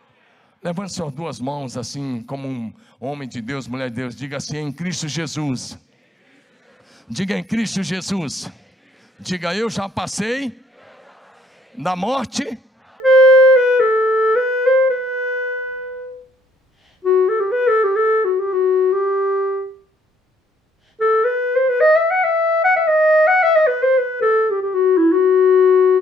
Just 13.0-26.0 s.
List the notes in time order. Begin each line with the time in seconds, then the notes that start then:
13.05 C5
13.56 B4
13.80 A4
14.36 B4
14.66 C5
14.90 B4
17.05 F#4
17.29 A4
17.40 G4
17.52 B4
17.68 A4
17.84 G4
17.96 A4
18.24 F#4
18.40 G4
18.53 F#4
18.93 G4
21.01 A4
21.25 B4
21.56 C5
21.69 B4
21.81 D#5
21.96 E5
22.11 F#5
22.24 E5
22.64 F#5
22.76 E5
22.87 D#5
23.27 F#5
23.43 E5
23.56 D#5
23.67 B4
23.83 C5
23.98 B4
24.22 A4
24.50 G4
24.62 G4
24.74 F#4
24.98 E4
25.12 F#4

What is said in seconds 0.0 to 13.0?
Levante suas duas mãos, assim, como um homem de Deus, mulher de Deus, diga assim: em Cristo Jesus. Diga em Cristo Jesus. Diga: Eu já passei da morte